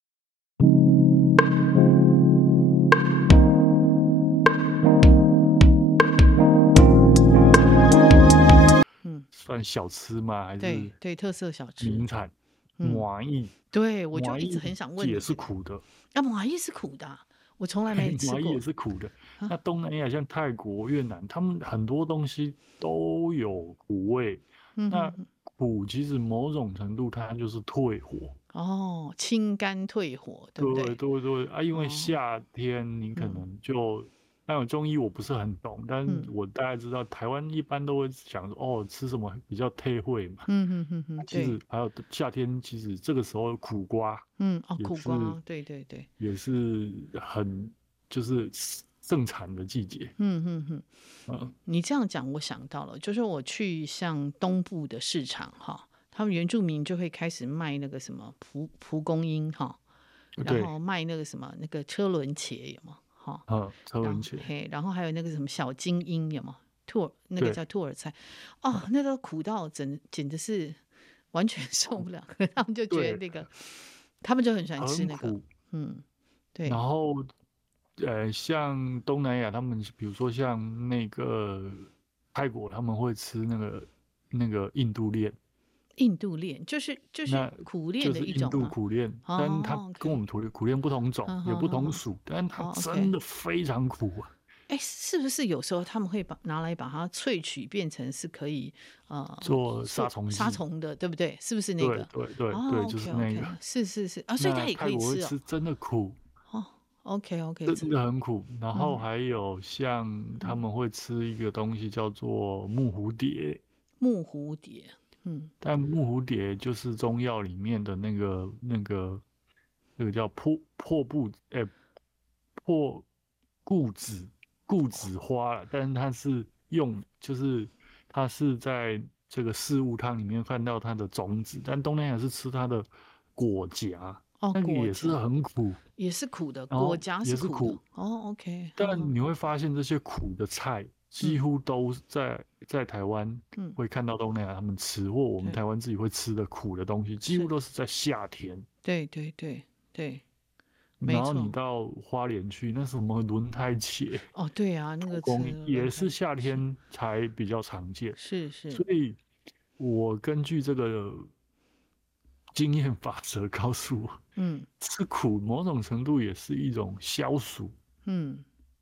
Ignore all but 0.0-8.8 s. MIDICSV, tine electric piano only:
0, 0, Header, 1, 2, 480
1, 0, Start_track
1, 0, Tempo, 769231
1, 383, Time_signature, 4, 2, 24, 8
1, 5509, End_track
2, 0, Start_track
2, 0, Title_t, "Tine electric piano"
2, 0, Program_c, 0, 4
2, 373, Note_on_c, 0, 49, 91
2, 379, Note_on_c, 0, 53, 83
2, 385, Note_on_c, 0, 56, 85
2, 390, Note_on_c, 0, 60, 86
2, 394, Note_on_c, 0, 63, 99
2, 495, Control_c, 0, 64, 127
2, 885, Note_off_c, 0, 49, 0
2, 887, Note_off_c, 0, 53, 0
2, 890, Note_off_c, 0, 56, 0
2, 893, Note_off_c, 0, 60, 0
2, 895, Note_off_c, 0, 63, 0
2, 1092, Note_on_c, 0, 49, 82
2, 1097, Note_on_c, 0, 53, 73
2, 1102, Note_on_c, 0, 56, 75
2, 1107, Note_on_c, 0, 60, 70
2, 1113, Note_on_c, 0, 65, 87
2, 1773, Note_off_c, 0, 49, 0
2, 1775, Note_off_c, 0, 53, 0
2, 1778, Note_off_c, 0, 56, 0
2, 1780, Note_off_c, 0, 60, 0
2, 1783, Note_off_c, 0, 65, 0
2, 2053, Note_on_c, 0, 51, 86
2, 2059, Note_on_c, 0, 55, 71
2, 2063, Note_on_c, 0, 58, 70
2, 2068, Note_on_c, 0, 60, 74
2, 2071, Control_c, 0, 64, 0
2, 2073, Note_on_c, 0, 63, 94
2, 2163, Control_c, 0, 64, 127
2, 2826, Note_off_c, 0, 51, 0
2, 2829, Note_off_c, 0, 55, 0
2, 2831, Note_off_c, 0, 58, 0
2, 2833, Note_off_c, 0, 60, 0
2, 2836, Note_off_c, 0, 63, 0
2, 3013, Note_on_c, 0, 51, 80
2, 3019, Note_on_c, 0, 55, 73
2, 3024, Note_on_c, 0, 58, 75
2, 3028, Note_on_c, 0, 60, 73
2, 3034, Note_on_c, 0, 63, 89
2, 3693, Note_off_c, 0, 51, 0
2, 3696, Note_off_c, 0, 55, 0
2, 3699, Note_off_c, 0, 58, 0
2, 3701, Note_off_c, 0, 60, 0
2, 3704, Note_off_c, 0, 63, 0
2, 3974, Note_on_c, 0, 51, 78
2, 3978, Note_on_c, 0, 55, 69
2, 3983, Note_on_c, 0, 58, 71
2, 3989, Note_on_c, 0, 60, 72
2, 3994, Note_on_c, 0, 63, 88
2, 4147, Note_off_c, 0, 51, 0
2, 4149, Note_off_c, 0, 55, 0
2, 4152, Note_off_c, 0, 58, 0
2, 4155, Note_off_c, 0, 60, 0
2, 4157, Note_off_c, 0, 63, 0
2, 4213, Note_on_c, 0, 51, 105
2, 4218, Note_on_c, 0, 56, 93
2, 4224, Note_on_c, 0, 60, 97
2, 4228, Note_on_c, 0, 61, 89
2, 4230, Control_c, 0, 64, 0
2, 4233, Note_on_c, 0, 65, 109
2, 4360, Control_c, 0, 64, 127
2, 4471, Note_off_c, 0, 51, 0
2, 4474, Note_off_c, 0, 56, 0
2, 4477, Note_off_c, 0, 60, 0
2, 4479, Note_off_c, 0, 61, 0
2, 4481, Note_off_c, 0, 65, 0
2, 4574, Note_on_c, 0, 51, 76
2, 4579, Note_on_c, 0, 56, 71
2, 4584, Note_on_c, 0, 60, 72
2, 4588, Note_on_c, 0, 61, 74
2, 4594, Note_on_c, 0, 65, 86
2, 4832, Note_off_c, 0, 51, 0
2, 4834, Note_off_c, 0, 56, 0
2, 4836, Note_off_c, 0, 60, 0
2, 4839, Note_off_c, 0, 61, 0
2, 4842, Note_off_c, 0, 65, 0
2, 4934, Note_on_c, 0, 51, 81
2, 4940, Note_on_c, 0, 56, 80
2, 4945, Note_on_c, 0, 60, 78
2, 4950, Note_on_c, 0, 61, 77
2, 4954, Note_on_c, 0, 63, 96
2, 5276, Note_off_c, 0, 51, 0
2, 5279, Note_off_c, 0, 56, 0
2, 5282, Note_off_c, 0, 60, 0
2, 5284, Note_off_c, 0, 61, 0
2, 5286, Note_off_c, 0, 63, 0
2, 5509, End_track
0, 0, End_of_file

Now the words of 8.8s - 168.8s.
嗯，算小吃吗？还是对对特色小吃名产？麻薏，对我就一直很想问，也是苦的啊，麻薏是苦的，我从来没 吃过。麻薏也是苦的。那东南亚像泰国、越南，他们很多东西都有苦味。那苦其实某种程度它就是退火哦，清肝退火，对不对？对对对啊，因为夏天你可能就。但有中医我不是很懂，但我大概知道台湾一般都会想说哦，吃什么比较退火嘛。嗯嗯嗯，其实还有夏天，其实这个时候苦瓜，嗯哦，苦瓜，对对对，也是很就是盛产的季节。嗯嗯嗯，嗯，你这样讲，我想到了，就是我去像东部的市场哈，他们原住民就会开始卖那个什么蒲蒲公英哈，然后卖那个什么那个车轮茄有吗？好，嗯，车轮茄，嘿，然后还有那个什么小精英，有吗？兔耳，那个叫兔耳菜，哦，那个苦到整简直是完全受不了， 他们就觉得那个，他们就很喜欢吃那个，嗯，对。然后，呃，像东南亚，他们比如说像那个泰国，他们会吃那个那个印度莲。印度恋就是就是苦练的一种，印度苦楝，但它跟我们苦楝苦练不同种，也不同属，但它真的非常苦啊！哎，是不是有时候他们会把拿来把它萃取，变成是可以呃做杀虫杀虫的，对不对？是不是那个？对对对，就是那个。是是是啊，所以它也可以吃哦。真的苦哦，OK OK，真的很苦。然后还有像他们会吃一个东西叫做木蝴蝶，木蝴蝶。嗯，但木蝴蝶就是中药里面的那个、那个、那个叫破破布哎、欸、破固子固子花，但是它是用就是它是在这个四物汤里面看到它的种子，但东南亚是吃它的果荚 哦，那个也是很苦，也是苦的果荚是苦的哦，OK。但你会发现这些苦的菜。几乎都在在台湾会看到东南亚他们吃，嗯、或我们台湾自己会吃的苦的东西，几乎都是在夏天。对对对。对，然后你到花莲去，那什么轮胎茄哦，对啊，那个也是夏天才比较常见。是是，所以我根据这个经验法则告诉我，嗯，吃苦某种程度也是一种消暑。嗯。